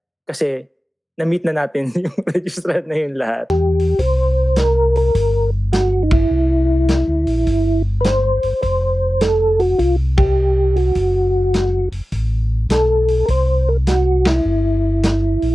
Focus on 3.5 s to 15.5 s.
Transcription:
Already playing: tonewheel organ E2 G4
3.79 open hi-hat
3.99 tonewheel organ C2 C5, kick, open hi-hat
4.56 tonewheel organ A#4, snare, closed hi-hat
4.96 tonewheel organ A#4, open hi-hat
5.15 tonewheel organ G1, kick, open hi-hat
5.73 tonewheel organ F#4, snare, closed hi-hat
6.03 tonewheel organ D#4
6.11 tonewheel organ E4, kick, ride
6.31 tonewheel organ C2
6.88 snare, closed hi-hat
7.08 tonewheel organ D2
7.27 tonewheel organ A#1, open hi-hat
7.47 tonewheel organ G1, kick, open hi-hat
8.01 tonewheel organ B4, snare, closed hi-hat
8.05 tonewheel organ C5
8.43 tonewheel organ G1, open hi-hat
8.62 tonewheel organ F1 C5, kick, open hi-hat
9.21 tonewheel organ A4, snare, closed hi-hat
9.59 tonewheel organ F#4, open hi-hat
9.78 tonewheel organ C2 F4, kick, open hi-hat
10.17 tonewheel organ G4, kick, ride
10.76 tonewheel organ F#4, open hi-hat
10.95 tonewheel organ F#1, kick, open hi-hat
11.54 snare, closed hi-hat
11.92 tonewheel organ F#1, open hi-hat
12.12 tonewheel organ A1, kick, open hi-hat
12.69 tonewheel organ B1 A4, snare, closed hi-hat
13.08 open hi-hat
13.26 tonewheel organ C2 A#4, kick, open hi-hat
13.30 tonewheel organ C5
13.69 tonewheel organ A#4
13.87 tonewheel organ F#4, snare, closed hi-hat
14.25 tonewheel organ E4, snare, ride
14.45 tonewheel organ G1
15.03 snare, closed hi-hat
15.42 tonewheel organ A#1, open hi-hat

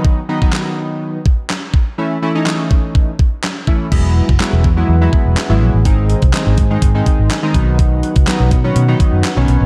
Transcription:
Already playing: synth keys D#3 F#3 B3 D#4
0.05 kick
0.29 synth keys D#3 F#3 B3 D#4
0.42 synth keys D#3 F#3 D#4, kick
0.53 snare, clap
1.26 kick
1.50 snare, clap
1.74 kick
1.98 synth keys E3 A3 C#4 E4
2.22 synth keys E3 A3 C#4 E4
2.35 synth keys E3 A3 C#4 D#4
2.46 snare, clap
2.71 kick
2.95 kick
3.19 kick
3.44 snare, clap
3.67 synth keys E3 A3 C#4 E4, kick
3.91 fingered electric bass E1, synth keys F#3 G#3 B3 E4, analog synth pad E4 G#4 B4 F#5, kick, crash
4.29 fingered electric bass F#1, kick
4.40 synth keys F#3 G#3 B3 E4, snare, clap
4.53 fingered electric bass E1
4.64 fingered electric bass E2, kick
4.77 synth keys F#3 G#3 B3 E4
4.88 fingered electric bass E2
5.01 synth keys F#3 G#3 B3 E4
5.13 kick
5.26 fingered electric bass E1
5.37 snare, clap
5.50 fingered electric bass G#1, synth keys F#3 G#3 B3 E4
5.61 fingered electric bass A#1
5.74 fingered electric bass A1
5.85 fingered electric bass G#1, synth keys D#3 G#3 C4 D#4, analog synth pad D#4 C5 G#5, kick, closed hi-hat
6.10 closed hi-hat
6.22 fingered electric bass C2, kick, closed hi-hat
6.33 synth keys D#3 G#3 C4 D#4, snare, clap, closed hi-hat
6.46 fingered electric bass G#1
6.58 fingered electric bass G#2, kick, closed hi-hat
6.70 synth keys D#3 G#3 C4 D#4
6.82 fingered electric bass G#2, kick, closed hi-hat
6.95 synth keys D#3 G#3 C4 D#4
7.06 kick, closed hi-hat
7.19 fingered electric bass G#1
7.30 snare, clap, closed hi-hat
7.43 synth keys D#3 G#3 C4 D#4
7.54 fingered electric bass B1, synth keys D#3 F#3 B3 D#4, analog synth pad F#4 B4 F#5, kick, closed hi-hat
7.79 kick, closed hi-hat
8.03 closed hi-hat
8.16 fingered electric bass C#2, kick, closed hi-hat
8.27 synth keys D#3 F#3 B3 D#4, snare, clap, closed hi-hat
8.40 fingered electric bass B1
8.51 fingered electric bass B2, kick, closed hi-hat
8.64 synth keys D#3 F#3 B3 C#4
8.76 fingered electric bass B2, closed hi-hat
8.88 synth keys D#3 F#3 B3 D#4
9.00 kick, closed hi-hat
9.13 fingered electric bass F#2
9.24 snare, clap, closed hi-hat
9.36 fingered electric bass B1, synth keys D#3 F#3 B3 C#4
9.48 fingered electric bass B1, closed hi-hat
9.61 fingered electric bass A#1

